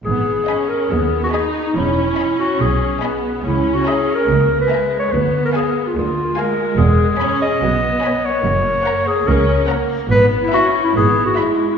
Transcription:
<<
  \new Staff \with { instrumentName = "Violin section" } { \time 4/4 \key gis \minor \tempo 4 = 143 r4 b''4 r4 b''4 | r4 b''4 r4 b''4 | r4 ais''4 r4 ais''4 | r4 aes''4 r4 aes''4 |
\key e \lydian r4 b''4 r4 b''4 | r4 ais''4 r4 ais''4 | r4 b''4 r4 b''4 | }
  \new Staff \with { instrumentName = "Violin section" } { \time 4/4 \key gis \minor r4 <dis'' gis''>4 r4 <dis'' gis''>4 | r4 <dis'' gis''>4 r4 <dis'' gis''>4 | r4 <e'' gis''>4 r4 <e'' gis''>4 | r4 <f'' aes''>4 r4 <f'' aes''>4 |
\key e \lydian r4 <cis'' gis''>4 r4 <cis'' gis''>4 | r4 <cis'' fis''>4 r4 <cis'' fis''>4 | r4 e''4 r4 e''4 | }
  \new Staff \with { instrumentName = "Clarinet" } { \time 4/4 \key gis \minor gis'4. ais'8 gis'8. fis'16 gis'8. dis'16 | e'4. fis'8 gis'4. r8 | \tuplet 3/2 { e'4 fis'8 gis'4 ais'8~ } ais'8. b'16~ \tuplet 3/2 { b'4 cis''8 } | b'8. ais'16 aes'8. f'16 f'4 ais'4 |
\key e \lydian gis'4. dis''2 cis''8~ | cis''4. gis'8 ais'4 r4 | b'8. e'16 \tuplet 3/2 { fis'4 e'8 gis'4 fis'8 e'4 e'8 } | }
  \new Staff \with { instrumentName = "Viola section" } { \time 4/4 \key gis \minor b4 cis'4 b4 dis'4 | cis'2. b4 | cis'2 ais4 gis4 | b2 ais4 aes4~ |
\key e \lydian aes4 cis'4 b2 | ais2 cis'4 ais4 | b4 cis'4 b4 gis4 | }
  \new Staff \with { instrumentName = "Cello section" } { \clef bass \time 4/4 \key gis \minor gis,4 r4 dis,4 r4 | e,4 r4 b,4 r4 | cis,4 r4 cis,4 r4 | d,4 r4 d,4 r4 |
\key e \lydian e,4 r4 b,4 r4 | fis,4 r4 cis,4 r4 | gis,4 r4 gis,4 r4 | }
  \new Staff \with { instrumentName = "Double bass section" } { \clef bass \time 4/4 \key gis \minor gis,,4 r4 dis,4 r4 | e,,4 r4 b,,4 r4 | cis,4 r4 cis,4 r4 | d,4 r4 d,4 r4 |
\key e \lydian e,,4 r4 b,,4 r4 | fis,,4 r4 cis,4 r4 | gis,,4 r4 gis,,4 r4 | }
>>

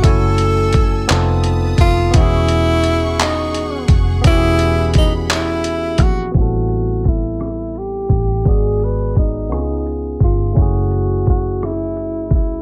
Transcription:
<<
  \new Staff \with { instrumentName = "String section" } { \time 6/8 \key e \major \tempo 4. = 57 << { e'''4. ees'''4. | cis'''2. | b''2. | r2. |
r2. | r2. | } \\ { <a' gis''>4. <b' a''>4. | <gis' fis''>2.~ | <gis' fis''>2. | r2. |
r2. | r2. | } >> }
  \new Staff \with { instrumentName = "Tenor saxophone" } { \time 6/8 \key e \major a'2 r8 f'8 | e'4. dis'4 r8 | e'4 dis'8 e'4 fis'8 | fis'4 e'4 g'4 |
gis'8 b'8 dis'4 r8 eis'8 | fis'4 fis'8 e'4 e'8 | }
  \new Staff \with { instrumentName = "Tine electric piano" } { \time 6/8 \key e \major <a cis' e' fis' gis''>4. <b c' ees' f' a'>4. | <e b cis' fis' gis'>2. | <e b cis' fis' g' gis'>2. | <g b c' e' a'>2. |
<gis b fis' gis' d''>4. <b cis' dis' eis' gis'>4. | <a cis' e' fis' gis'>2. | }
  \new Staff \with { instrumentName = "Fingered electric bass" } { \clef bass \time 6/8 \key e \major fis,,4. f,,4 f,,8 | e,,2~ e,,8 f,,8 | e,,2~ e,,8 ais,,8 | a,,2~ a,,8 a,,8 |
gis,,4. cis,4 g,,8 | fis,,2~ fis,,8 c,8 | }
  \new DrumStaff \with { instrumentName = "Drums" } \drummode { \time 6/8 <hh bd>8 hh8 <hh bd>8 <hc hh>8 hh8 <hh bd>8 | <hh bd>8 hh8 hh8 <hc hh>8 hh8 <hh bd>8 | <hh bd>8 hh8 <hh bd>8 <hc hh>8 hh8 <hh bd>8 | <hh bd>8 hh8 <hh bd>8 <hh ss>8 hh8 <hh bd>8 |
<hh bd>8 hh8 <hh bd>8 <hh ss>8 hh8 <hh bd>8 | <hh bd>8 hh8 <hh bd>8 <hh ss>8 hh8 <hh bd>8 | }
>>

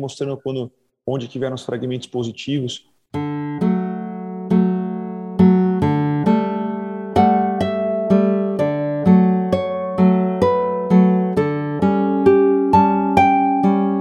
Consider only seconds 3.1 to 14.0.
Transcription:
\new Staff \with { instrumentName = "Nylon-string guitar" } { \time 3/4 \key d \major \tempo 4 = 66 << { r2. | r4. fis''8 e''4 | d''4 cis''4 b'4 | a'4 g'8 a''8 g''4 | } \\ { d8 <fis a>4 <fis a>4 <fis a>8 | d8 <g a>4 <g a>4 <g a>8 | d8 <fis a>4 <fis a>4 <fis a>8 | d8 <g cis'>4 <g cis'>4 <g cis'>8 | } >> }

